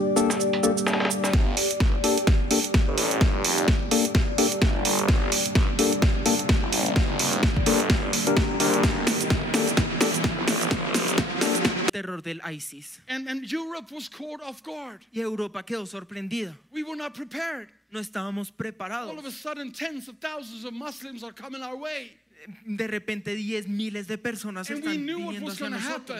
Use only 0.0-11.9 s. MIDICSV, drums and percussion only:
0, 0, Header, 1, 2, 480
1, 0, Start_track
1, 0, Key_signature, -2, "minor"
1, 0, Tempo, 468750
1, 1367, Time_signature, 4, 2, 24, 8
1, 12182, End_track
2, 0, Start_track
2, 0, Title_t, "Drums"
2, 166, Note_on_c, 9, 54, 65
2, 174, Note_on_c, 9, 82, 76
2, 269, Note_off_c, 9, 54, 0
2, 277, Note_off_c, 9, 82, 0
2, 307, Note_on_c, 9, 38, 48
2, 314, Note_on_c, 9, 82, 40
2, 406, Note_on_c, 9, 54, 82
2, 409, Note_off_c, 9, 38, 0
2, 414, Note_off_c, 9, 82, 0
2, 414, Note_on_c, 9, 82, 33
2, 509, Note_off_c, 9, 54, 0
2, 517, Note_off_c, 9, 82, 0
2, 546, Note_on_c, 9, 42, 38
2, 646, Note_on_c, 9, 54, 65
2, 649, Note_off_c, 9, 42, 0
2, 654, Note_on_c, 9, 82, 69
2, 749, Note_off_c, 9, 54, 0
2, 757, Note_off_c, 9, 82, 0
2, 795, Note_on_c, 9, 82, 42
2, 886, Note_on_c, 9, 38, 81
2, 886, Note_on_c, 9, 54, 63
2, 894, Note_off_c, 9, 82, 0
2, 894, Note_on_c, 9, 82, 31
2, 956, Note_off_c, 9, 38, 0
2, 956, Note_off_c, 9, 54, 0
2, 956, Note_on_c, 9, 38, 85
2, 956, Note_on_c, 9, 54, 65
2, 997, Note_off_c, 9, 82, 0
2, 1026, Note_off_c, 9, 38, 0
2, 1026, Note_off_c, 9, 54, 0
2, 1026, Note_on_c, 9, 38, 80
2, 1026, Note_on_c, 9, 54, 64
2, 1076, Note_off_c, 9, 38, 0
2, 1076, Note_off_c, 9, 54, 0
2, 1076, Note_on_c, 9, 38, 82
2, 1076, Note_on_c, 9, 54, 61
2, 1126, Note_off_c, 9, 54, 0
2, 1126, Note_on_c, 9, 54, 64
2, 1134, Note_on_c, 9, 82, 69
2, 1178, Note_off_c, 9, 38, 0
2, 1228, Note_off_c, 9, 54, 0
2, 1237, Note_off_c, 9, 82, 0
2, 1267, Note_on_c, 9, 38, 42
2, 1274, Note_on_c, 9, 82, 39
2, 1367, Note_off_c, 9, 38, 0
2, 1367, Note_on_c, 9, 36, 106
2, 1367, Note_on_c, 9, 38, 47
2, 1367, Note_on_c, 9, 42, 52
2, 1377, Note_off_c, 9, 82, 0
2, 1469, Note_off_c, 9, 36, 0
2, 1470, Note_off_c, 9, 38, 0
2, 1470, Note_off_c, 9, 42, 0
2, 1607, Note_on_c, 9, 46, 96
2, 1709, Note_off_c, 9, 46, 0
2, 1747, Note_on_c, 9, 42, 65
2, 1847, Note_on_c, 9, 36, 112
2, 1848, Note_off_c, 9, 42, 0
2, 1848, Note_on_c, 9, 38, 47
2, 1848, Note_on_c, 9, 42, 52
2, 1949, Note_off_c, 9, 36, 0
2, 1950, Note_off_c, 9, 38, 0
2, 1950, Note_off_c, 9, 42, 0
2, 2087, Note_on_c, 9, 46, 98
2, 2190, Note_off_c, 9, 46, 0
2, 2227, Note_on_c, 9, 42, 63
2, 2326, Note_off_c, 9, 42, 0
2, 2326, Note_on_c, 9, 38, 47
2, 2326, Note_on_c, 9, 42, 52
2, 2327, Note_on_c, 9, 36, 109
2, 2429, Note_off_c, 9, 36, 0
2, 2429, Note_off_c, 9, 38, 0
2, 2429, Note_off_c, 9, 42, 0
2, 2567, Note_on_c, 9, 46, 94
2, 2669, Note_off_c, 9, 46, 0
2, 2707, Note_on_c, 9, 42, 66
2, 2807, Note_off_c, 9, 42, 0
2, 2807, Note_on_c, 9, 36, 108
2, 2807, Note_on_c, 9, 38, 50
2, 2807, Note_on_c, 9, 42, 53
2, 2909, Note_off_c, 9, 36, 0
2, 2909, Note_off_c, 9, 38, 0
2, 2909, Note_off_c, 9, 42, 0
2, 3047, Note_on_c, 9, 46, 95
2, 3150, Note_off_c, 9, 46, 0
2, 3187, Note_on_c, 9, 42, 62
2, 3287, Note_off_c, 9, 42, 0
2, 3287, Note_on_c, 9, 36, 113
2, 3287, Note_on_c, 9, 38, 50
2, 3287, Note_on_c, 9, 42, 51
2, 3389, Note_off_c, 9, 36, 0
2, 3389, Note_off_c, 9, 38, 0
2, 3389, Note_off_c, 9, 42, 0
2, 3527, Note_on_c, 9, 46, 102
2, 3630, Note_off_c, 9, 46, 0
2, 3667, Note_on_c, 9, 42, 64
2, 3767, Note_off_c, 9, 42, 0
2, 3767, Note_on_c, 9, 36, 120
2, 3767, Note_on_c, 9, 38, 53
2, 3767, Note_on_c, 9, 42, 48
2, 3869, Note_off_c, 9, 36, 0
2, 3870, Note_off_c, 9, 38, 0
2, 3870, Note_off_c, 9, 42, 0
2, 4007, Note_on_c, 9, 46, 98
2, 4110, Note_off_c, 9, 46, 0
2, 4147, Note_on_c, 9, 42, 59
2, 4247, Note_off_c, 9, 42, 0
2, 4247, Note_on_c, 9, 36, 117
2, 4247, Note_on_c, 9, 38, 54
2, 4247, Note_on_c, 9, 42, 53
2, 4349, Note_off_c, 9, 36, 0
2, 4350, Note_off_c, 9, 38, 0
2, 4350, Note_off_c, 9, 42, 0
2, 4487, Note_on_c, 9, 46, 103
2, 4590, Note_off_c, 9, 46, 0
2, 4627, Note_on_c, 9, 42, 64
2, 4727, Note_on_c, 9, 36, 111
2, 4728, Note_off_c, 9, 42, 0
2, 4728, Note_on_c, 9, 38, 56
2, 4728, Note_on_c, 9, 42, 50
2, 4829, Note_off_c, 9, 36, 0
2, 4830, Note_off_c, 9, 38, 0
2, 4830, Note_off_c, 9, 42, 0
2, 4967, Note_on_c, 9, 46, 108
2, 5069, Note_off_c, 9, 46, 0
2, 5108, Note_on_c, 9, 42, 59
2, 5207, Note_off_c, 9, 42, 0
2, 5207, Note_on_c, 9, 36, 114
2, 5207, Note_on_c, 9, 38, 58
2, 5207, Note_on_c, 9, 42, 49
2, 5309, Note_off_c, 9, 36, 0
2, 5310, Note_off_c, 9, 38, 0
2, 5310, Note_off_c, 9, 42, 0
2, 5447, Note_on_c, 9, 46, 106
2, 5549, Note_off_c, 9, 46, 0
2, 5587, Note_on_c, 9, 42, 61
2, 5687, Note_off_c, 9, 42, 0
2, 5687, Note_on_c, 9, 36, 124
2, 5687, Note_on_c, 9, 38, 57
2, 5687, Note_on_c, 9, 42, 50
2, 5789, Note_off_c, 9, 36, 0
2, 5789, Note_off_c, 9, 38, 0
2, 5789, Note_off_c, 9, 42, 0
2, 5927, Note_on_c, 9, 46, 104
2, 6029, Note_off_c, 9, 46, 0
2, 6067, Note_on_c, 9, 42, 59
2, 6167, Note_off_c, 9, 42, 0
2, 6167, Note_on_c, 9, 36, 121
2, 6167, Note_on_c, 9, 38, 59
2, 6167, Note_on_c, 9, 42, 51
2, 6269, Note_off_c, 9, 36, 0
2, 6269, Note_off_c, 9, 38, 0
2, 6269, Note_off_c, 9, 42, 0
2, 6406, Note_on_c, 9, 46, 102
2, 6509, Note_off_c, 9, 46, 0
2, 6547, Note_on_c, 9, 42, 60
2, 6647, Note_off_c, 9, 42, 0
2, 6647, Note_on_c, 9, 36, 112
2, 6647, Note_on_c, 9, 38, 61
2, 6647, Note_on_c, 9, 42, 48
2, 6749, Note_off_c, 9, 36, 0
2, 6749, Note_off_c, 9, 38, 0
2, 6749, Note_off_c, 9, 42, 0
2, 6887, Note_on_c, 9, 46, 101
2, 6989, Note_off_c, 9, 46, 0
2, 7027, Note_on_c, 9, 42, 61
2, 7126, Note_off_c, 9, 42, 0
2, 7126, Note_on_c, 9, 38, 62
2, 7126, Note_on_c, 9, 42, 48
2, 7127, Note_on_c, 9, 36, 115
2, 7229, Note_off_c, 9, 36, 0
2, 7229, Note_off_c, 9, 38, 0
2, 7229, Note_off_c, 9, 42, 0
2, 7366, Note_on_c, 9, 46, 108
2, 7469, Note_off_c, 9, 46, 0
2, 7507, Note_on_c, 9, 42, 62
2, 7607, Note_off_c, 9, 42, 0
2, 7607, Note_on_c, 9, 36, 119
2, 7607, Note_on_c, 9, 38, 67
2, 7607, Note_on_c, 9, 42, 49
2, 7709, Note_off_c, 9, 36, 0
2, 7709, Note_off_c, 9, 38, 0
2, 7709, Note_off_c, 9, 42, 0
2, 7747, Note_on_c, 9, 36, 62
2, 7847, Note_on_c, 9, 46, 104
2, 7849, Note_off_c, 9, 36, 0
2, 7950, Note_off_c, 9, 46, 0
2, 7987, Note_on_c, 9, 42, 57
2, 8087, Note_off_c, 9, 42, 0
2, 8087, Note_on_c, 9, 36, 118
2, 8087, Note_on_c, 9, 38, 69
2, 8087, Note_on_c, 9, 42, 49
2, 8189, Note_off_c, 9, 36, 0
2, 8189, Note_off_c, 9, 38, 0
2, 8189, Note_off_c, 9, 42, 0
2, 8327, Note_on_c, 9, 46, 105
2, 8429, Note_off_c, 9, 46, 0
2, 8467, Note_on_c, 9, 42, 64
2, 8567, Note_off_c, 9, 42, 0
2, 8567, Note_on_c, 9, 36, 115
2, 8567, Note_on_c, 9, 38, 68
2, 8567, Note_on_c, 9, 42, 47
2, 8669, Note_off_c, 9, 36, 0
2, 8669, Note_off_c, 9, 38, 0
2, 8669, Note_off_c, 9, 42, 0
2, 8807, Note_on_c, 9, 46, 98
2, 8909, Note_off_c, 9, 46, 0
2, 8947, Note_on_c, 9, 42, 58
2, 9047, Note_off_c, 9, 42, 0
2, 9047, Note_on_c, 9, 36, 115
2, 9047, Note_on_c, 9, 38, 70
2, 9047, Note_on_c, 9, 42, 50
2, 9054, Note_on_c, 9, 82, 34
2, 9149, Note_off_c, 9, 36, 0
2, 9149, Note_off_c, 9, 38, 0
2, 9149, Note_off_c, 9, 42, 0
2, 9156, Note_off_c, 9, 82, 0
2, 9286, Note_on_c, 9, 38, 75
2, 9286, Note_on_c, 9, 46, 104
2, 9294, Note_on_c, 9, 82, 78
2, 9389, Note_off_c, 9, 38, 0
2, 9389, Note_off_c, 9, 46, 0
2, 9396, Note_off_c, 9, 82, 0
2, 9427, Note_on_c, 9, 42, 62
2, 9434, Note_on_c, 9, 82, 45
2, 9526, Note_off_c, 9, 42, 0
2, 9526, Note_on_c, 9, 38, 76
2, 9526, Note_on_c, 9, 42, 49
2, 9527, Note_on_c, 9, 36, 119
2, 9534, Note_off_c, 9, 82, 0
2, 9534, Note_on_c, 9, 82, 33
2, 9629, Note_off_c, 9, 36, 0
2, 9629, Note_off_c, 9, 38, 0
2, 9629, Note_off_c, 9, 42, 0
2, 9636, Note_off_c, 9, 82, 0
2, 9767, Note_on_c, 9, 38, 74
2, 9767, Note_on_c, 9, 46, 100
2, 9774, Note_on_c, 9, 82, 77
2, 9869, Note_off_c, 9, 38, 0
2, 9869, Note_off_c, 9, 46, 0
2, 9876, Note_off_c, 9, 82, 0
2, 9907, Note_on_c, 9, 42, 60
2, 9914, Note_on_c, 9, 82, 42
2, 10006, Note_off_c, 9, 42, 0
2, 10006, Note_on_c, 9, 38, 76
2, 10006, Note_on_c, 9, 42, 49
2, 10007, Note_on_c, 9, 36, 118
2, 10014, Note_off_c, 9, 82, 0
2, 10014, Note_on_c, 9, 82, 33
2, 10109, Note_off_c, 9, 36, 0
2, 10109, Note_off_c, 9, 38, 0
2, 10109, Note_off_c, 9, 42, 0
2, 10116, Note_off_c, 9, 82, 0
2, 10247, Note_on_c, 9, 38, 78
2, 10247, Note_on_c, 9, 46, 102
2, 10254, Note_on_c, 9, 82, 74
2, 10349, Note_off_c, 9, 38, 0
2, 10349, Note_off_c, 9, 46, 0
2, 10356, Note_off_c, 9, 82, 0
2, 10387, Note_on_c, 9, 42, 62
2, 10394, Note_on_c, 9, 82, 43
2, 10487, Note_off_c, 9, 42, 0
2, 10487, Note_on_c, 9, 36, 114
2, 10487, Note_on_c, 9, 38, 76
2, 10487, Note_on_c, 9, 42, 50
2, 10494, Note_off_c, 9, 82, 0
2, 10494, Note_on_c, 9, 82, 33
2, 10589, Note_off_c, 9, 36, 0
2, 10589, Note_off_c, 9, 38, 0
2, 10589, Note_off_c, 9, 42, 0
2, 10597, Note_off_c, 9, 82, 0
2, 10727, Note_on_c, 9, 38, 80
2, 10727, Note_on_c, 9, 46, 105
2, 10734, Note_on_c, 9, 82, 75
2, 10829, Note_off_c, 9, 38, 0
2, 10829, Note_off_c, 9, 46, 0
2, 10836, Note_off_c, 9, 82, 0
2, 10867, Note_on_c, 9, 42, 57
2, 10874, Note_on_c, 9, 82, 41
2, 10967, Note_off_c, 9, 42, 0
2, 10967, Note_on_c, 9, 36, 107
2, 10967, Note_on_c, 9, 38, 85
2, 10967, Note_on_c, 9, 42, 51
2, 10974, Note_off_c, 9, 82, 0
2, 10974, Note_on_c, 9, 82, 35
2, 11069, Note_off_c, 9, 36, 0
2, 11069, Note_off_c, 9, 38, 0
2, 11069, Note_off_c, 9, 42, 0
2, 11076, Note_off_c, 9, 82, 0
2, 11207, Note_on_c, 9, 38, 83
2, 11207, Note_on_c, 9, 46, 100
2, 11214, Note_on_c, 9, 82, 80
2, 11309, Note_off_c, 9, 38, 0
2, 11309, Note_off_c, 9, 46, 0
2, 11317, Note_off_c, 9, 82, 0
2, 11348, Note_on_c, 9, 42, 66
2, 11355, Note_on_c, 9, 82, 48
2, 11447, Note_off_c, 9, 42, 0
2, 11447, Note_on_c, 9, 36, 117
2, 11447, Note_on_c, 9, 38, 87
2, 11447, Note_on_c, 9, 42, 52
2, 11454, Note_off_c, 9, 82, 0
2, 11454, Note_on_c, 9, 82, 35
2, 11549, Note_off_c, 9, 36, 0
2, 11550, Note_off_c, 9, 38, 0
2, 11550, Note_off_c, 9, 42, 0
2, 11557, Note_off_c, 9, 82, 0
2, 11687, Note_on_c, 9, 38, 84
2, 11687, Note_on_c, 9, 46, 102
2, 11694, Note_on_c, 9, 82, 83
2, 11790, Note_off_c, 9, 38, 0
2, 11790, Note_off_c, 9, 46, 0
2, 11797, Note_off_c, 9, 82, 0
2, 11827, Note_on_c, 9, 42, 65
2, 11835, Note_on_c, 9, 82, 45
2, 11927, Note_off_c, 9, 42, 0
2, 11927, Note_on_c, 9, 36, 110
2, 11927, Note_on_c, 9, 38, 82
2, 11927, Note_on_c, 9, 42, 52
2, 11934, Note_off_c, 9, 82, 0
2, 11934, Note_on_c, 9, 82, 35
2, 12029, Note_off_c, 9, 36, 0
2, 12030, Note_off_c, 9, 38, 0
2, 12030, Note_off_c, 9, 42, 0
2, 12037, Note_off_c, 9, 82, 0
2, 12182, End_track
0, 0, End_of_file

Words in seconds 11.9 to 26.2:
terror del ISIS And, and Europe was caught off guard. y Europa quedó sorprendida. We were not prepared. No estábamos All of a sudden, tens of thousands of Muslims are coming our way. de repente diez miles de personas están viniendo hacia nosotros